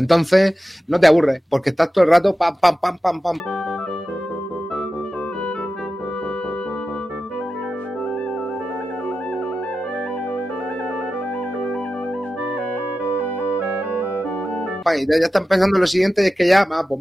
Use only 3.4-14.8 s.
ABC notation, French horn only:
X:1
M:6/8
L:1/8
Q:3/8=95
K:G
V:1 name="French horn"
G, G, G, G, G, G, | A, A, A, G, G, G, | G, G, G, A, A, A, | B,3 C3- |
C6 | B,3 C3 | B,6 | [K:D] D B, D D B, D |
G, A, G, F, A, F, |]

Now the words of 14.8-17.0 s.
pam. Y ya están pensando en lo siguiente y es que ya, ah, pues